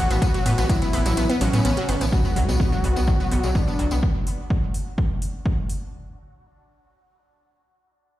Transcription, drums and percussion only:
0.11 closed hi-hat soft
0.11 tambourine medium
0.22 kick loud
0.22 closed hi-hat medium
0.22 tambourine medium
0.34 closed hi-hat soft
0.34 tambourine soft
0.46 open hi-hat loud
0.46 ride medium
0.58 closed hi-hat soft
0.58 tambourine medium
0.69 kick loud
0.69 closed hi-hat medium
0.69 tambourine medium
0.82 closed hi-hat soft
0.82 tambourine soft
0.93 open hi-hat medium
0.93 ride medium
1.06 closed hi-hat soft
1.06 tambourine medium
1.17 closed hi-hat medium
1.17 tambourine medium
1.30 closed hi-hat soft
1.30 tambourine soft
1.41 open hi-hat loud
1.41 ride medium
1.53 closed hi-hat soft
1.53 tambourine medium
1.65 closed hi-hat medium
1.65 tambourine medium
1.77 closed hi-hat soft
1.77 tambourine soft
1.89 open hi-hat medium
1.89 ride medium
2.01 closed hi-hat soft
2.01 tambourine medium
2.12 kick loud
2.12 tambourine medium
2.25 tambourine soft
2.36 open hi-hat loud
2.49 tambourine medium
2.60 kick loud
2.73 tambourine soft
2.84 open hi-hat medium
2.96 tambourine medium
3.07 kick loud
3.07 tambourine medium
3.20 tambourine soft
3.31 open hi-hat loud
3.43 tambourine medium
3.55 kick loud
3.55 tambourine medium
3.68 tambourine soft
3.79 open hi-hat medium
3.91 tambourine medium
4.03 kick loud
4.27 open hi-hat loud
4.50 kick loud
4.74 open hi-hat medium
4.98 kick loud
5.22 open hi-hat loud
5.46 kick loud
5.69 open hi-hat medium

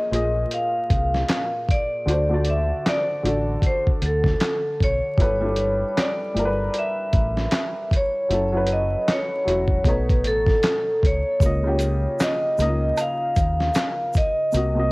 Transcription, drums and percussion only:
0.13 closed hi-hat medium
0.51 closed hi-hat medium
0.90 kick medium
0.90 closed hi-hat medium
1.14 snare soft
1.28 snare loud
1.28 clap medium
1.28 closed hi-hat medium
1.69 kick medium
1.69 closed hi-hat medium
2.08 closed hi-hat medium
2.45 closed hi-hat medium
2.86 snare loud
2.86 clap medium
2.86 closed hi-hat medium
3.25 closed hi-hat medium
3.62 kick medium
3.62 closed hi-hat medium
3.87 kick medium
4.02 closed hi-hat medium
4.24 kick medium
4.24 snare soft
4.40 snare loud
4.40 clap medium
4.40 closed hi-hat medium
4.80 kick medium
4.80 closed hi-hat medium
5.18 kick loud
5.18 closed hi-hat medium
5.56 closed hi-hat medium
5.98 snare loud
5.98 clap medium
5.98 closed hi-hat medium
6.37 closed hi-hat medium
6.74 closed hi-hat medium
7.13 kick medium
7.13 closed hi-hat medium
7.37 snare soft
7.51 snare loud
7.51 clap medium
7.51 closed hi-hat medium
7.91 kick medium
7.91 closed hi-hat medium
8.31 closed hi-hat medium
8.67 closed hi-hat medium
9.08 snare loud
9.08 clap medium
9.08 closed hi-hat medium
9.48 closed hi-hat medium
9.68 kick medium
9.85 kick medium
9.85 closed hi-hat medium
10.09 kick medium
10.09 closed hi-hat soft
10.24 closed hi-hat medium
10.46 kick medium
10.46 snare soft
10.63 snare loud
10.63 clap medium
10.63 closed hi-hat medium
11.03 kick medium
11.03 closed hi-hat medium
11.40 kick loud
11.40 closed hi-hat medium
11.40 shaker medium
11.79 closed hi-hat medium
11.79 shaker medium
12.19 snare loud
12.19 clap medium
12.19 closed hi-hat medium
12.19 shaker medium
12.58 closed hi-hat medium
12.58 shaker soft
12.97 closed hi-hat medium
12.97 high woodblock medium
12.97 shaker medium
13.36 kick medium
13.36 closed hi-hat medium
13.36 shaker soft
13.60 snare soft
13.74 snare loud
13.74 clap medium
13.74 closed hi-hat medium
13.74 shaker medium
14.13 kick medium
14.13 closed hi-hat medium
14.13 shaker soft
14.52 closed hi-hat medium
14.52 shaker medium

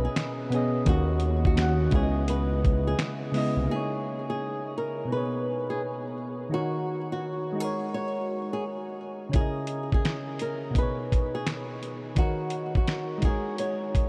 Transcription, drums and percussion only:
0.16 finger snap medium
0.16 snare loud
0.16 closed hi-hat medium
0.52 closed hi-hat medium
0.86 kick loud
0.86 closed hi-hat medium
1.20 closed hi-hat medium
1.45 kick medium
1.57 finger snap medium
1.57 snare loud
1.57 closed hi-hat medium
1.91 kick loud
1.91 closed hi-hat medium
2.28 closed hi-hat medium
2.65 kick medium
2.65 closed hi-hat medium
2.99 finger snap medium
2.99 snare loud
2.99 closed hi-hat medium
3.34 open hi-hat soft
9.33 kick loud
9.33 closed hi-hat medium
9.67 closed hi-hat medium
9.92 kick medium
10.05 finger snap medium
10.05 snare loud
10.05 closed hi-hat medium
10.39 closed hi-hat medium
10.75 kick medium
10.75 closed hi-hat medium
11.12 kick medium
11.12 closed hi-hat medium
11.47 finger snap medium
11.47 snare medium
11.47 closed hi-hat medium
11.83 closed hi-hat medium
12.16 kick loud
12.16 closed hi-hat medium
12.50 closed hi-hat medium
12.75 kick medium
12.87 finger snap medium
12.87 snare loud
12.87 closed hi-hat medium
13.22 kick medium
13.22 closed hi-hat medium
13.58 closed hi-hat medium
13.95 kick medium
13.95 closed hi-hat medium

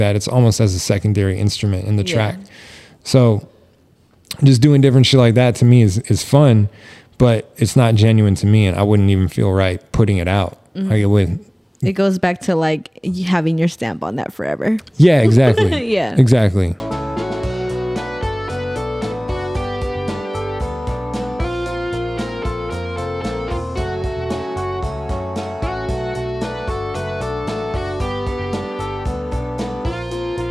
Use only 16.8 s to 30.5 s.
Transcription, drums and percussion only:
16.91 snare medium
17.17 snare medium
17.30 snare medium
17.43 kick medium
17.43 crash medium
17.69 closed hi-hat medium
17.96 snare loud
17.96 closed hi-hat medium
18.23 kick medium
18.23 closed hi-hat medium
18.49 closed hi-hat medium
18.76 closed hi-hat medium
19.02 snare medium
19.02 closed hi-hat medium
19.29 kick medium
19.29 open hi-hat medium
19.55 kick medium
19.55 closed hi-hat medium
19.81 kick medium
19.81 closed hi-hat medium
20.08 snare loud
20.08 closed hi-hat medium
20.35 closed hi-hat medium
20.61 kick medium
20.61 closed hi-hat medium
20.87 kick medium
20.87 snare soft
20.87 closed hi-hat medium
21.13 snare medium
21.13 closed hi-hat medium
21.40 kick loud
21.40 open hi-hat medium
21.66 closed hi-hat medium
21.92 closed hi-hat medium
22.19 snare loud
22.19 closed hi-hat medium
22.45 kick medium
22.45 closed hi-hat medium
22.72 closed hi-hat medium
22.98 closed hi-hat medium
23.24 snare loud
23.24 closed hi-hat medium
23.51 kick medium
23.51 open hi-hat medium
23.77 kick medium
23.77 closed hi-hat medium
24.04 kick medium
24.04 closed hi-hat medium
24.30 snare loud
24.30 closed hi-hat medium
24.57 closed hi-hat medium
24.83 kick medium
24.83 closed hi-hat medium
25.09 kick medium
25.09 snare soft
25.09 closed hi-hat medium
25.36 snare medium
25.36 closed hi-hat medium
25.62 kick medium
25.62 closed hi-hat medium
25.88 kick medium
25.88 closed hi-hat medium
26.15 closed hi-hat medium
26.41 snare loud
26.41 closed hi-hat medium
26.68 kick medium
26.68 closed hi-hat medium
26.95 closed hi-hat medium
27.21 closed hi-hat medium
27.47 snare medium
27.47 closed hi-hat medium
27.74 kick medium
27.74 open hi-hat medium
28.00 kick medium
28.00 closed hi-hat medium
28.27 kick medium
28.27 closed hi-hat medium
28.53 snare loud
28.53 closed hi-hat medium
28.80 closed hi-hat medium
29.06 kick medium
29.06 closed hi-hat medium
29.32 kick medium
29.32 closed hi-hat medium
29.59 snare medium
29.59 closed hi-hat medium
29.85 kick medium
29.85 open hi-hat medium
30.11 closed hi-hat medium
30.37 closed hi-hat medium

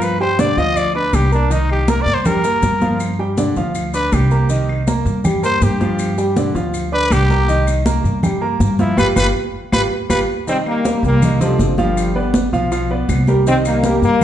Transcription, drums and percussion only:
0.01 high conga soft
0.01 claves medium
0.01 maracas medium
0.20 high conga soft
0.39 high conga loud
0.39 maracas medium
0.58 high conga soft
0.58 maracas soft
0.76 high conga soft
0.76 claves medium
0.76 maracas medium
0.95 high conga soft
1.13 high conga medium
1.13 claves medium
1.13 maracas medium
1.32 maracas soft
1.51 high conga soft
1.51 maracas medium
1.69 high conga soft
1.69 claves medium
1.88 high conga medium
1.88 maracas medium
2.07 high conga soft
2.07 maracas soft
2.25 high conga soft
2.25 low conga loud
2.25 claves medium
2.25 maracas medium
2.44 high conga soft
2.44 maracas medium
2.63 high conga medium
2.63 maracas medium
2.81 high conga medium
2.81 maracas soft
3.00 high conga soft
3.00 claves medium
3.00 maracas medium
3.19 high conga soft
3.37 high conga medium
3.37 maracas medium
3.56 high conga soft
3.56 maracas soft
3.75 high conga soft
3.75 claves medium
3.75 maracas medium
3.94 high conga soft
3.94 maracas medium
4.12 high conga medium
4.12 claves medium
4.12 maracas medium
4.31 maracas soft
4.49 high conga soft
4.49 maracas medium
4.69 high conga soft
4.69 claves medium
4.87 high conga loud
4.87 maracas medium
5.06 high conga soft
5.06 maracas soft
5.25 high conga soft
5.25 low conga loud
5.25 claves medium
5.25 maracas medium
5.44 high conga soft
5.44 maracas medium
5.62 high conga medium
5.62 maracas medium
5.81 high conga medium
5.81 maracas soft
5.99 high conga soft
5.99 claves medium
5.99 maracas medium
6.18 high conga soft
6.18 maracas medium
6.37 high conga loud
6.37 maracas medium
6.55 high conga soft
6.55 maracas soft
6.74 high conga soft
6.74 claves medium
6.74 maracas medium
6.93 high conga soft
7.11 high conga medium
7.11 claves medium
7.11 maracas medium
7.30 high conga medium
7.30 maracas soft
7.49 high conga soft
7.49 maracas medium
7.67 high conga soft
7.67 claves medium
7.67 maracas medium
7.86 high conga loud
7.86 maracas medium
8.04 high conga soft
8.04 maracas soft
8.23 high conga soft
8.23 low conga medium
8.23 claves medium
8.23 maracas medium
8.42 high conga soft
8.60 high conga medium
8.60 maracas medium
8.79 high conga medium
8.79 maracas soft
8.98 high conga loud
8.98 claves loud
8.98 maracas loud
9.16 high conga loud
9.16 claves loud
9.16 maracas loud
9.72 high conga loud
9.72 claves loud
9.72 maracas loud
10.10 high conga loud
10.10 claves loud
10.10 maracas loud
10.48 high conga soft
10.48 maracas medium
10.66 high conga soft
10.66 claves medium
10.85 high conga loud
10.85 maracas medium
11.04 high conga soft
11.04 maracas soft
11.22 high conga soft
11.22 low conga medium
11.22 claves medium
11.22 maracas medium
11.41 high conga soft
11.41 low conga medium
11.41 maracas medium
11.59 high conga medium
11.59 maracas medium
11.78 high conga medium
11.78 maracas soft
11.97 high conga soft
11.97 claves medium
11.97 maracas medium
12.16 high conga soft
12.34 high conga loud
12.34 maracas medium
12.53 high conga soft
12.53 maracas soft
12.71 high conga soft
12.71 claves medium
12.71 maracas medium
12.90 high conga soft
13.09 high conga medium
13.09 claves medium
13.09 maracas medium
13.27 high conga medium
13.27 maracas soft
13.46 high conga soft
13.46 maracas medium
13.65 high conga soft
13.65 claves medium
13.65 maracas medium
13.84 high conga loud
13.84 maracas medium
14.02 high conga soft
14.02 maracas soft

